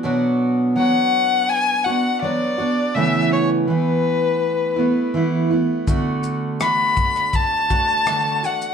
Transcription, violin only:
X:1
M:4/4
L:1/8
Q:1/4=82
K:A
V:1 name="Violin"
z2 f2 g f d2 | e c B4- B z | z2 b2 a3 f |]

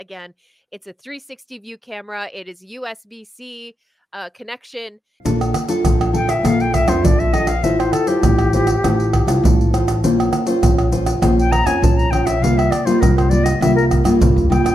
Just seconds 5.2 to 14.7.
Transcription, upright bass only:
X:1
M:4/4
L:1/16
Q:1/4=100
K:Bblyd
V:1 name="Upright bass" clef=bass
B,,,2 z2 B,,,4 B,,,3 F,, B,,,4 | A,,,2 z2 A,,,4 A,,,3 C,, A,,,4 | B,,,2 z2 B,,,4 B,,,3 F,, B,,,4 | C,,2 z2 C,,4 C,,3 G,, C,, D,, C,, B,,, |]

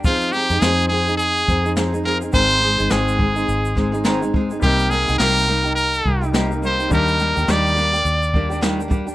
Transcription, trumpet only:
X:1
M:4/4
L:1/8
Q:"Swing 16ths" 1/4=105
K:Cm
V:1 name="Trumpet"
F G A A A2 z B | c2 A4 z2 | G A B2 B2 z c | B2 d4 z2 |]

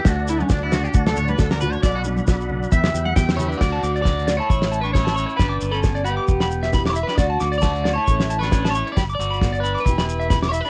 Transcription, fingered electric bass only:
X:1
M:4/4
L:1/8
Q:"Swing 16ths" 1/4=134
K:D
V:1 name="Fingered electric bass" clef=bass
D,,2 D,,2 D,, D,, D,,2 | B,,,2 B,,,2 E,, E,, E,,2 | D,, D,,3 A,,,4 | G,,, G,,,3 E,,,4 |
D,, D,,3 A,,,4 | G,,, G,,,3 E,,,4 |]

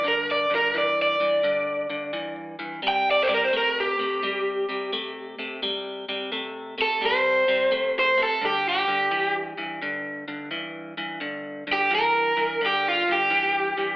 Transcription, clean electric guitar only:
X:1
M:4/4
L:1/8
Q:"Swing" 1/4=86
K:C
V:1 name="Clean electric guitar" clef=bass
[G,,D,] [G,,D,] [G,,E,] [G,,E,] [G,,D,] [G,,D,] [G,,E,] [G,,E,] | [C,G,] [C,G,] [C,A,] [C,A,] [C,G,] [C,G,] [C,A,] [C,A,] | [C,G,] [C,G,] [C,A,] [C,A,] [C,G,] [C,G,] [C,A,] [C,A,] | [G,,D,] [G,,D,] [G,,E,] [G,,E,] [G,,D,] [G,,D,] [G,,E,] [G,,E,] |
[G,,D,] [G,,D,] [G,,E,] [G,,E,] [G,,D,] [G,,D,] [G,,E,] [G,,E,] |]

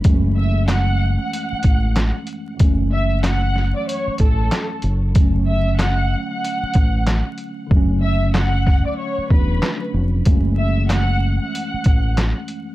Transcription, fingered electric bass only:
X:1
M:4/4
L:1/16
Q:"Swing 16ths" 1/4=94
K:F#m
V:1 name="Fingered electric bass" clef=bass
F,,,6- F,,, z3 A,,,3 z3 | F,,,6- F,,, z3 A,,,2 z2 F,,,2- | F,,,6- F,,, z3 A,,,3 z3 | F,,,6- F,,, z3 E,,,2 z2 ^E,,,2 |
F,,,6- F,,, z3 A,,,3 z3 |]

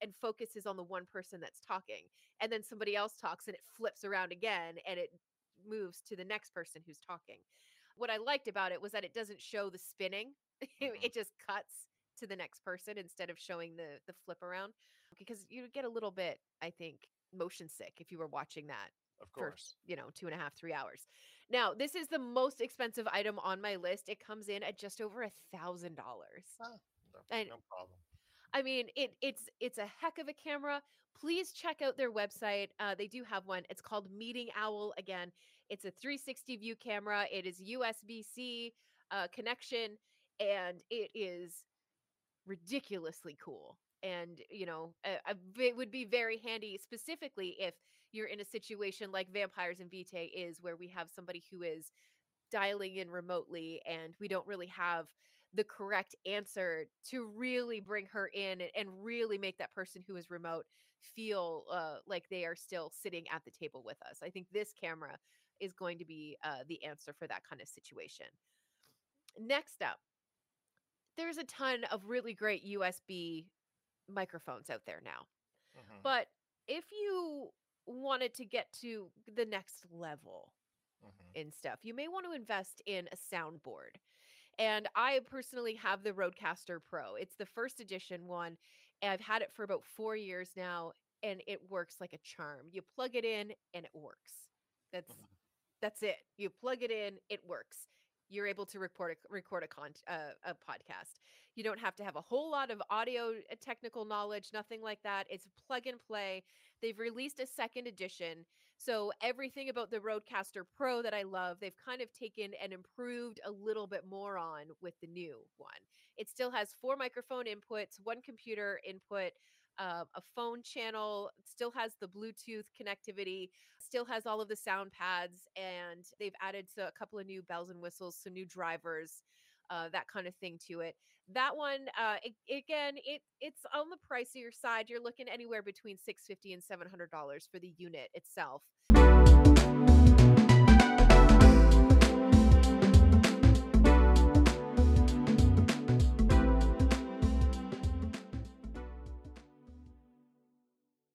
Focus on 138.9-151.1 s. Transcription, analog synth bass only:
X:1
M:4/4
L:1/16
Q:"Swing 16ths" 1/4=98
K:Ador
V:1 name="Analog synth bass" clef=bass
B,,,3 z3 D,,2 B,, z B,, B,,, z E,,, F,,, G,,, | A,,,3 z3 C,,2 z2 E,,2 z A,, z A,,, | B,,,3 z3 D,,2 z2 F,,2 z B,, z G,,, | A,,,3 z3 C,,2 z2 E,,2 z A,, z A,,, |
B,,,3 z3 D,,2 z8 |]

